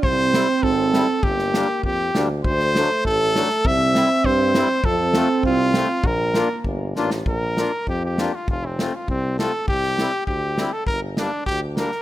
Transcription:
<<
  \new Staff \with { instrumentName = "Trumpet" } { \time 2/4 \key bes \major \tempo 4 = 100 c''4 a'4 | g'4 g'8. r16 | c''4 a'4 | e''4 c''4 |
a'4 f'4 | bes'4 r4 | bes'4 g'16 g'8 f'16 | f'16 c'8 f'16 c'8 a'8 |
g'4 g'8. a'16 | bes'8 d'8 g'8 bes'8 | }
  \new Staff \with { instrumentName = "Accordion" } { \time 2/4 \key bes \major r8 <g c' e'>8 r8 <g c' e'>8 | r8 <g bes d'>8 r8 <g bes d'>8 | r8 <fis a d'>8 r8 <fis a d'>8 | r8 <g c' e'>8 r8 <g c' e'>8 |
r8 <a c' f'>8 r8 <a c' f'>8 | r8 <bes d' f'>8 r8 <bes d' f'>8 | r8 <bes d' f'>8 r8 <bes d' f'>8 | r8 <a c' f'>8 r8 <a c' f'>8 |
r8 <g c' e'>8 r8 <g c' e'>8 | r8 <g bes d'>8 r8 <g bes d'>8 | }
  \new Staff \with { instrumentName = "Euphonium" } { \time 2/4 \key bes \major c'2 | bes4. r8 | a2 | c'2 |
c'2 | bes4. r8 | r2 | r2 |
r2 | r2 | }
  \new Staff \with { instrumentName = "Tuba" } { \clef bass \time 2/4 \key bes \major c,4 aes,,4 | g,,4 f,8 d,8 | d,4 a,,4 | c,4 g,4 |
f,4 c,4 | bes,,4 g,,8 a,,8 | bes,,4 f,4 | f,,4 c,4 |
c,4 d,4 | g,,4 d,4 | }
  \new DrumStaff \with { instrumentName = "Drums" } \drummode { \time 2/4 bd8 sn8 bd8 sn8 | bd16 sn16 sn8 bd8 sn8 | bd16 sn16 sn8 bd8 sn16 sn16 | bd8 sn8 bd8 sn8 |
bd8 sn8 bd8 sn8 | bd8 sn8 bd8 sn16 sn16 | bd8 sn8 bd8 sn8 | bd8 sn8 bd8 sn8 |
bd16 sn16 sn8 bd8 sn8 | bd8 sn8 bd8 sn16 sn16 | }
>>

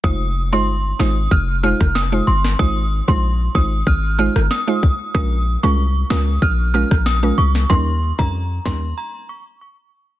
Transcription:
<<
  \new Staff \with { instrumentName = "Synth bell" } { \time 4/4 \key f \minor \tempo 4 = 94 ees'''16 r8 c'''16 r8 ees'''16 r16 f'''16 r16 f'''16 r16 ees'''16 r16 c'''16 r16 | ees'''16 r8 c'''16 r8 ees'''16 r16 f'''16 r16 f'''16 r16 ees'''8. r16 | ees'''16 r8 des'''16 r8 ees'''16 r16 f'''16 r16 f'''16 r16 ees'''16 r16 des'''16 r16 | c'''16 r8 bes''16 r8 c'''16 r16 bes''16 r16 des'''16 r16 des'''8. r16 | }
  \new Staff \with { instrumentName = "Synth pluck" } { \time 4/4 \key f \minor <aes ees' f' c''>16 r8 <aes ees' f' c''>16 r8 <aes ees' f' c''>16 r8. <aes ees' f' c''>16 r8 <aes ees' f' c''>16 r8 | <aes ees' f' c''>16 r8 <aes ees' f' c''>16 r8 <aes ees' f' c''>16 r8. <aes ees' f' c''>16 r8 <aes ees' f' c''>16 r8 | <aes des' f' bes'>16 r8 <aes des' f' bes'>16 r8 <aes des' f' bes'>16 r8. <aes des' f' bes'>16 r8 <aes des' f' bes'>16 r8 | <g des' ees' bes'>16 r8 <g des' ees' bes'>16 r8 <g des' ees' bes'>16 r2 r16 | }
  \new Staff \with { instrumentName = "808-style bass" } { \clef bass \time 4/4 \key f \minor f,,8. g,,8. aes,,8 f,,8. f,,8. g,,8 | aes,,8. bes,,8. aes,,8 aes,,8. g,,16 r4 | bes,,8. c,8. des,8 bes,,8. bes,,8. c,8 | ees,8. f,8. ees,8 r2 | }
  \new DrumStaff \with { instrumentName = "Drums" } \drummode { \time 4/4 bd4 r8 sn8 bd8. <bd ss>16 sn8. sn16 | bd8. bd16 r8 bd8 bd8. ss16 sn8 bd8 | bd4 r8 sn8 bd8. <bd ss>16 sn8. sn16 | bd8. bd16 r8 <bd sn>8 r4 r4 | }
>>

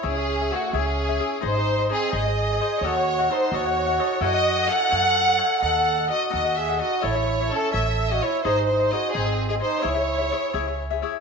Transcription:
<<
  \new Staff \with { instrumentName = "Violin section" } { \time 6/8 \key cis \minor \tempo 4. = 86 gis'4 fis'8 gis'4. | bis'4 gis'8 dis''4. | cis''4 bis'8 cis''4. | dis''4 fis''2 |
fis''4 dis''8 dis''8 e''8 dis''8 | cis''4 a'8 e''8. dis''16 cis''8 | bis'8 bis'8 dis''8 gis'8. gis'16 bis'8 | cis''2 r4 | }
  \new Staff \with { instrumentName = "Cavaquinho" } { \time 6/8 \key cis \minor <e' gis' cis'' e''>16 <gis' cis'' e''>8 <gis' cis'' e''>16 <e' gis' cis'' e''>8 <e' gis' cis'' e''>16 <gis' cis'' e''>8 <gis' cis'' e''>16 <e' gis' cis'' e''>8 | <dis' gis' bis' dis''>16 <gis' bis' dis''>8 <gis' bis' dis''>16 <dis' gis' bis' dis''>8 <dis' gis' bis' dis''>16 <gis' bis' dis''>8 <gis' bis' dis''>16 <dis' gis' bis' dis''>8 | <dis' a' dis'' fis''>16 <a' fis''>8 <a' dis'' fis''>16 <dis' a' dis'' fis''>8 <dis' a' dis'' fis''>16 <a' dis'' fis''>8 <a' dis'' fis''>16 <dis' a' dis'' fis''>8 | <e' a' cis'' fis''>16 <a' cis'' fis''>8 <a' cis'' fis''>16 <e' a' cis'' fis''>8 <e' a' cis'' fis''>16 <a' cis'' fis''>8 <a' cis'' fis''>16 <e' a' cis''>8 |
<dis' a' dis'' fis''>16 <a' dis'' fis''>8 <a' dis'' fis''>16 <dis' a' dis'' fis''>8 <dis' a' dis'' fis''>16 <a' dis'' fis''>8 <a' dis'' fis''>16 <dis' a' dis'' fis''>8 | <e' a' cis'' e''>16 <a' cis'' e''>8 <a' cis'' e''>16 <e' a' cis'' e''>8 <e' a' cis'' e''>16 <a' cis'' e''>8 <a' cis'' e''>16 <e' a' cis'' e''>8 | <dis' gis' bis' dis''>16 <gis' bis' dis''>8 <gis' bis' dis''>16 <dis' gis' bis' dis''>8 <dis' gis' bis' dis''>16 <gis' bis' dis''>8 <gis' bis' dis''>16 <dis' gis' bis' dis''>8 | <e' gis' cis'' e''>16 <gis' cis'' e''>8 <gis' cis'' e''>16 <e' gis' cis'' e''>8 <e' gis' cis'' e''>16 <gis' cis'' e''>8 <gis' cis'' e''>16 <e' gis' cis'' e''>8 | }
  \new Staff \with { instrumentName = "Trumpet" } { \time 6/8 \key cis \minor cis'4 a8 cis'4. | dis'4 bis8 gis'4. | fis'4 dis'8 fis'4. | fis'4 a'2 |
a'4 fis'8 fis'8 gis'8 fis'8 | e'4 cis'8 a'8. fis'16 e'8 | dis'8 dis'8 fis'8 bis8. bis16 dis'8 | e'2 r4 | }
  \new Staff \with { instrumentName = "Upright bass" } { \clef bass \time 6/8 \key cis \minor cis,4. cis,4. | gis,,4. gis,,4. | dis,4. dis,4. | fis,4. fis,4. |
dis,4. dis,4. | a,,4. a,,4. | gis,,4. gis,,4. | cis,4. cis,4. | }
>>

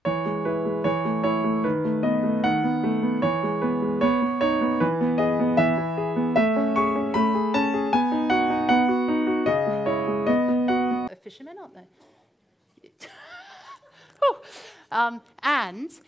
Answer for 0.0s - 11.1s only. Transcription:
<<
  \new Staff \with { instrumentName = "Grand piano" } { \time 2/4 \key e \major \tempo 4 = 76 cis''8 b'8 cis''8 cis''8 | b'8 dis''8 fis''4 | cis''8 b'8 cis''8 cis''8 | b'8 dis''8 e''4 |
e''8 cis'''8 b''8 a''8 | gis''8 fis''8 fis''4 | dis''8 cis''8 dis''8 fis''8 | }
  \new Staff \with { instrumentName = "Grand piano" } { \time 2/4 \key e \major e16 gis16 e'16 gis16 e16 a16 e'16 a16 | dis16 a16 b16 a16 dis16 b16 a16 b16 | e16 gis16 b16 gis16 b16 b16 dis'16 b16 | e16 b16 gis'16 b16 e16 e'16 gis'16 b16 |
a16 cis'16 gis'16 cis'16 a16 gis'16 cis'16 gis'16 | b16 dis'16 fis'16 dis'16 b16 fis'16 dis'16 fis'16 | cis16 gis16 e'16 gis16 b16 b16 fis'16 b16 | }
>>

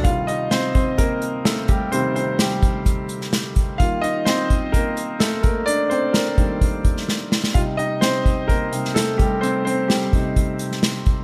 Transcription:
<<
  \new Staff \with { instrumentName = "Grand piano" } { \time 4/4 \key c \dorian \tempo 4 = 128 <f' f''>8 <ees' ees''>8 <c' c''>8 <c' c''>8 <bes bes'>4 <a a'>8 <g g'>8 | <c' c''>8 <c' c''>8 <g g'>2 r4 | <f' f''>8 <ees' ees''>8 <c' c''>4 <bes bes'>4 <a a'>8 <bes bes'>8 | <d' d''>8 <c' c''>8 <bes bes'>2 r4 |
<f' f''>8 <ees' ees''>8 <c' c''>4 <bes bes'>4 <a a'>8 <g g'>8 | <c' c''>8 <c' c''>8 <g g'>2 r4 | }
  \new Staff \with { instrumentName = "Grand piano" } { \clef bass \time 4/4 \key c \dorian <c ees g>4. r2 r8 | <c ees g>1 | <ees g bes>4. r2 r8 | r4. <ees g bes>2~ <ees g bes>8 |
<c g ees'>8 r2 <c g ees'>8 r4 | r4. <c g ees'>4. r4 | }
  \new DrumStaff \with { instrumentName = "Drums" } \drummode { \time 4/4 <hh bd>8 hh8 <hh sn>8 <hh bd>8 <hh bd>8 hh8 <hh sn>8 <hh bd>8 | hh8 hh8 <hh sn>8 <hh bd>8 <hh bd>8 hh16 sn16 <hh sn>8 <hh bd>8 | <hh bd>8 hh8 <hh sn>8 <hh bd>8 <hh bd>8 hh8 <hh sn>8 <hh bd>8 | hh8 hh8 <hh sn>8 <hh bd>8 <hh bd>8 <hh bd>16 sn16 sn8 sn16 sn16 |
<hh bd>8 hh8 <hh sn>8 <hh bd>8 <hh bd>8 hh16 sn16 <hh sn>8 <hh bd>8 | hh8 hh8 <hh sn>8 <hh bd>8 <hh bd>8 hh16 sn16 <hh sn>8 <hh bd>8 | }
>>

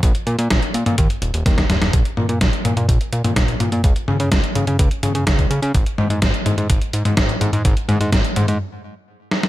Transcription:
<<
  \new Staff \with { instrumentName = "Analog synth bass" } { \clef bass \time 4/4 \key bes \dorian \tempo 4 = 126 bes,,16 r16 bes,16 bes,16 bes,,16 r16 bes,16 bes,16 ees,16 r16 ees,,16 ees,,16 ees,8 ees,,16 ees,,16 | bes,,16 r16 bes,16 bes,16 bes,,16 r16 bes,16 bes,16 bes,,16 r16 bes,16 bes,16 bes,,8 bes,16 bes,16 | des,16 r16 des16 des16 des,16 r16 des16 des16 des,16 r16 des16 des16 des,8 des16 des16 | aes,,16 r16 aes,16 aes,16 aes,,16 r16 aes,16 aes,16 aes,,16 r16 aes,16 aes,16 aes,,8 aes,16 aes,16 |
aes,,16 r16 aes,16 aes,16 aes,,16 r16 aes,16 aes,16 r2 | }
  \new DrumStaff \with { instrumentName = "Drums" } \drummode { \time 4/4 <hh bd>16 hh16 hh16 hh16 <hh bd sn>16 hh16 hh16 <hh tommh>16 <hh bd>16 hh16 hh16 hh16 <hh bd sn>16 <hh bd sn>16 <hh sn tommh>16 <hh sn>16 | <hh bd>16 hh16 tommh16 hh16 <hh bd sn>16 hh16 <hh tommh>16 hh16 <hh bd>16 hh16 hh16 <hh tommh>16 <hh bd sn>16 hh16 <hh tommh>16 hh16 | <hh bd>16 hh16 tommh16 hh16 <hh bd sn>16 hh16 <hh tommh>16 hh16 <hh bd>16 hh16 <hh tommh>16 hh16 <hh bd sn>16 <hh bd>16 hh16 hh16 | <hh bd>16 hh16 tommh16 hh16 <hh bd sn>16 hh16 <hh tommh>16 hh16 <hh bd>16 hh16 hh16 <hh tommh>16 <hh bd sn>16 hh16 <hh tommh>16 hh16 |
<hh bd>16 hh16 <hh tommh>16 hh16 <hh bd sn>16 hh16 <hh tommh>16 hh16 r4 r8 sn16 sn16 | }
>>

